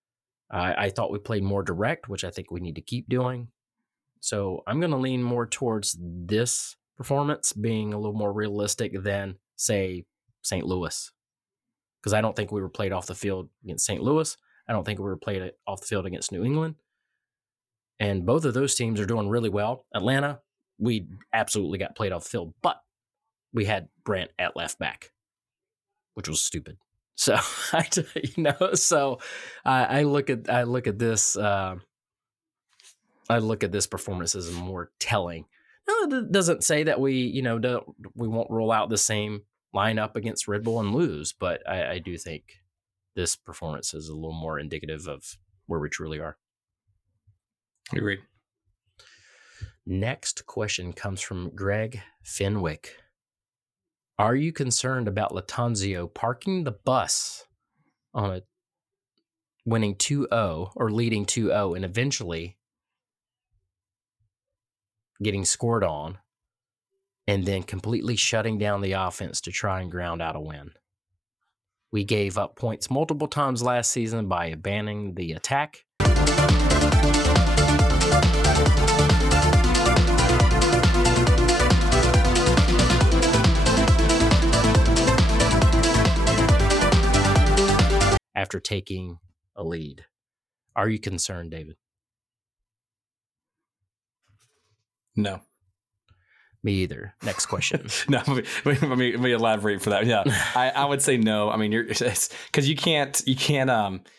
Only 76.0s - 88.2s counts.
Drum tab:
HH |xxoxxxoxxxoxxxox|xxoxxxoxxxoxoxox|xxoxxxoxxxoxxxox|xxoxxxoxxxoxoxox|
SH |x-xxx-xxx-xxx-xx|x-xxx-xxx-xxx-xx|x-xxx-xxx-xxx-xx|x-xxx-xxx-xxx-xx|
SD |----o-------o---|----o-------o---|----o-------o---|----o-------oooo|
BD |o---o---o---o---|o---o---o---o---|o---o---o---o---|o---o---o---o---|

HH |xxoxxxoxxxoxxxox|xxoxxxoxxxoxoxox|xxoxxxoxxxoxxxox|
SH |x-xxx-xxx-xxx-xx|x-xxx-xxx-xxx-xx|x-xxx-xxx-xxx-xx|
SD |----o-------o---|----o-------o---|----o-------o---|
BD |o---o---o---o---|o---o---o---o---|o---o---o---o---|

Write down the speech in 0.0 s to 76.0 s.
I, I thought we played more direct, which I think we need to keep doing. So I'm going to lean more towards this performance being a little more realistic than, say, St. Louis. Because I don't think we were played off the field against St. Louis. I don't think we were played off the field against New England. And both of those teams are doing really well. Atlanta, we absolutely got played off the field, but we had Brandt at left back, which was stupid. So I, you know, so I, I look at I look at this uh, I look at this performance as more telling. Now, it doesn't say that we you know don't we won't roll out the same lineup against Red Bull and lose, but I, I do think this performance is a little more indicative of where we truly are. Agreed. Next question comes from Greg Fenwick. Are you concerned about Lattanzio parking the bus on a winning 2-0 or leading 2-0 and eventually getting scored on and then completely shutting down the offense to try and ground out a win? We gave up points multiple times last season by abandoning the attack